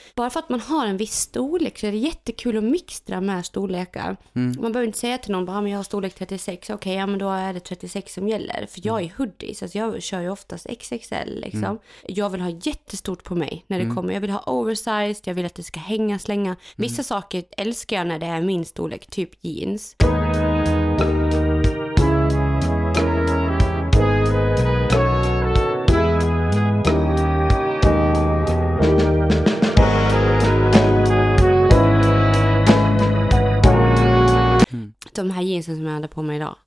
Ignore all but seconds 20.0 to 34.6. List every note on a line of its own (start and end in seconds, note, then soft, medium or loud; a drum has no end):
20.00 20.62 D#2 medium
20.00 20.97 D#3 soft
20.00 20.96 D#3 soft
20.00 20.98 G#3 soft
20.00 20.98 B3 soft
20.00 20.60 D#4 medium
20.00 20.98 G#4 medium
20.00 20.61 G#4 medium
20.00 20.62 B4 medium
20.00 kick loud
20.00 closed hi-hat medium
20.04 21.62 G#3 medium
20.04 21.62 B3 soft
20.04 21.66 D#4 medium
20.34 closed hi-hat soft
20.66 20.96 E2 medium
20.66 closed hi-hat soft
20.98 21.60 D#2 medium
20.98 21.97 D#3 medium
20.98 21.93 D#3 medium
20.98 21.58 D#4 medium
20.98 21.97 G4 medium
20.98 21.58 G4 medium
20.98 21.97 A#4 soft
20.98 21.59 A#4 medium
20.98 cross-stick medium
20.98 closed hi-hat medium
21.31 cross-stick soft
21.31 closed hi-hat soft
21.64 kick medium
21.64 closed hi-hat medium
21.96 22.58 C#2 medium
21.96 22.92 C#3 soft
21.96 23.89 E3 soft
21.96 23.89 G#3 soft
21.96 22.92 G#3 medium
21.96 23.89 C#4 soft
21.96 22.57 C#4 medium
21.96 22.92 C#4 medium
21.96 23.89 E4 soft
21.96 22.57 E4 medium
21.96 22.29 E4 medium
21.96 22.58 G#4 medium
21.96 kick loud
21.96 closed hi-hat medium
22.30 22.64 G#4 medium
22.30 closed hi-hat soft
22.61 23.88 E2 medium
22.61 cross-stick soft
22.61 closed hi-hat medium
22.67 22.95 G#4 medium
22.94 23.54 C#4 medium
22.94 23.55 E4 soft
22.94 23.55 A#4 medium
22.94 cross-stick medium
22.94 closed hi-hat medium
22.99 23.91 C#4 medium
22.99 23.91 E4 medium
22.99 23.46 A#4 medium
23.27 closed hi-hat soft
23.49 23.79 G4 medium
23.60 kick medium
23.60 closed hi-hat medium
23.92 24.54 G#1 medium
23.92 24.87 G#2 medium
23.92 24.88 D#3 soft
23.92 24.90 G#3 soft
23.92 24.00 A#3 medium
23.92 24.88 B3 medium
23.92 24.53 D#4 medium
23.92 24.91 G#4 medium
23.92 24.53 G#4 medium
23.92 kick loud
23.92 closed hi-hat medium
23.98 24.90 B3 medium
23.98 24.55 B3 medium
23.98 24.89 D#4 medium
23.98 24.26 G#4 medium
24.26 closed hi-hat soft
24.30 24.60 B4 medium
24.57 24.88 B1 medium
24.57 cross-stick soft
24.57 closed hi-hat medium
24.64 24.91 B4 medium
24.89 25.51 B1 medium
24.89 25.85 B2 medium
24.89 25.87 D#3 soft
24.89 25.88 B3 soft
24.89 25.50 B3 medium
24.89 25.88 C#4 soft
24.89 24.97 C#4 soft
24.89 25.51 F#4 soft
24.89 25.88 A4 soft
24.89 25.51 A4 medium
24.89 25.51 C#5 medium
24.89 cross-stick loud
24.89 closed hi-hat medium
24.93 25.86 F#4 medium
24.93 25.41 A4 medium
24.93 25.42 C#5 medium
24.98 25.53 D#4 soft
25.23 cross-stick soft
25.23 closed hi-hat soft
25.42 25.73 A4 medium
25.55 kick medium
25.55 closed hi-hat medium
25.88 26.53 E2 medium
25.88 26.82 E3 medium
25.88 26.86 E3 medium
25.88 26.86 G#3 soft
25.88 26.83 G#3 medium
25.88 26.47 B3 medium
25.88 26.86 B3 soft
25.88 26.83 B3 medium
25.88 26.48 E4 medium
25.88 26.20 E4 medium
25.88 25.96 G4 medium
25.88 26.86 G#4 medium
25.88 kick loud
25.88 closed hi-hat medium
25.97 26.52 G#4 medium
26.21 26.55 G#4 medium
26.21 closed hi-hat soft
26.52 26.83 G#2 medium
26.52 26.70 G#4 medium
26.52 cross-stick soft
26.52 closed hi-hat medium
26.85 27.46 D#2 medium
26.85 27.79 D#3 medium
26.85 27.82 D#3 soft
26.85 27.44 G3 medium
26.85 29.10 A#3 medium
26.85 27.45 C#4 soft
26.85 27.83 C#4 soft
26.85 29.10 C#4 medium
26.85 27.45 D#4 soft
26.85 27.45 E4 soft
26.85 27.82 G4 soft
26.85 27.46 A#4 medium
26.85 27.84 D#5 soft
26.85 cross-stick loud
26.85 closed hi-hat medium
26.89 29.11 G4 medium
27.17 closed hi-hat soft
27.50 kick medium
27.50 closed hi-hat soft
27.82 28.44 D#2 medium
27.82 28.42 B2 medium
27.82 28.80 B2 medium
27.82 28.78 D#3 medium
27.82 28.77 D#3 medium
27.82 28.80 G#3 medium
27.82 28.43 G#3 medium
27.82 28.42 D#4 medium
27.82 27.90 G4 medium
27.82 kick loud
27.82 closed hi-hat medium
27.90 28.84 D#4 medium
28.15 closed hi-hat soft
28.47 28.78 E2 medium
28.47 cross-stick soft
28.47 closed hi-hat soft
28.78 29.41 D#2 medium
28.78 29.77 D#3 soft
28.78 29.73 D#3 medium
28.78 29.77 G3 medium
28.78 29.38 A#3 medium
28.78 29.77 A#3 soft
28.78 29.39 D#4 medium
28.78 28.87 E4 medium
28.78 29.77 G4 medium
28.78 snare soft
28.88 29.43 G4 medium
28.98 snare soft
29.30 snare medium
29.46 snare medium
29.62 snare medium
29.76 31.38 G#1 loud
29.76 30.70 G#2 medium
29.76 31.67 F#3 medium
29.76 30.36 G#3 medium
29.76 31.67 G#3 medium
29.76 31.67 B3 medium
29.76 30.36 B3 medium
29.76 30.36 D#4 medium
29.76 30.37 F#4 medium
29.76 30.09 F#4 loud
29.76 31.67 G#4 medium
29.76 30.37 A#4 medium
29.76 kick loud
29.76 crash medium
29.81 30.72 B3 medium
29.81 30.72 A#4 medium
30.09 30.43 G#4 medium
30.09 closed hi-hat medium
30.40 31.36 D#4 medium
30.40 31.07 B4 medium
30.40 snare soft
30.40 closed hi-hat medium
30.45 31.36 F#4 medium
30.72 31.32 G#3 medium
30.72 31.32 B3 medium
30.72 31.33 D#4 medium
30.72 31.33 F#4 medium
30.72 31.33 C#5 medium
30.72 snare loud
30.72 clap medium
30.72 closed hi-hat medium
31.06 31.38 G#4 medium
31.06 closed hi-hat soft
31.38 31.68 F#1 medium
31.38 31.72 F#4 medium
31.38 kick medium
31.38 closed hi-hat medium
31.69 33.28 G#1 loud
31.69 32.63 G#2 medium
31.69 33.59 E3 medium
31.69 32.28 G#3 medium
31.69 32.96 B3 medium
31.69 32.29 C#4 medium
31.69 33.60 C#4 medium
31.69 32.30 E4 medium
31.69 33.59 B4 medium
31.69 32.30 B4 medium
31.69 33.60 D#5 medium
31.69 32.29 D#5 medium
31.69 kick loud
31.69 closed hi-hat loud
31.73 32.97 C#4 medium
31.73 32.97 E4 medium
32.03 closed hi-hat soft
32.34 closed hi-hat medium
32.66 33.25 G#3 medium
32.66 33.26 C#4 medium
32.66 33.26 E4 medium
32.66 33.27 B4 medium
32.66 33.26 D#5 medium
32.66 snare loud
32.66 clap medium
32.66 closed hi-hat medium
32.99 33.30 B5 medium
32.99 snare soft
32.99 closed hi-hat soft
33.31 33.61 G#1 medium
33.31 33.62 F#5 medium
33.31 kick medium
33.31 closed hi-hat medium
33.63 34.64 A#1 medium
33.63 34.57 A#2 medium
33.63 34.23 D3 medium
33.63 34.64 F#3 medium
33.63 34.22 G#3 medium
33.63 34.64 A#3 medium
33.63 34.57 C#4 medium
33.63 34.57 D4 medium
33.63 34.64 F#4 medium
33.63 34.23 F#4 medium
33.63 34.57 F#4 medium
33.63 33.71 G4 medium
33.63 33.71 A4 medium
33.63 34.22 C#5 medium
33.63 kick loud
33.63 closed hi-hat loud
33.70 34.64 G#4 medium
33.70 34.27 A#4 medium
33.96 closed hi-hat medium
34.27 closed hi-hat medium
34.59 34.64 G#3 medium
34.59 34.64 C#4 medium
34.59 clap medium
34.59 closed hi-hat medium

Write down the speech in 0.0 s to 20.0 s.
bara för att man har en viss storlek så är det jättekul att mixtra med storlekar. Mm. Man behöver inte säga till någon, bara, "Ja, men jag har storlek 36. Okej, ja men då är det 36 som gäller. För jag Mm. är hoodies, alltså jag kör ju oftast XXL liksom. Jag vill ha jättestort på mig när det Mm. kommer. Jag vill ha oversized, jag vill att det ska hänga, slänga. Vissa saker älskar jag när det är min storlek, typ jeans.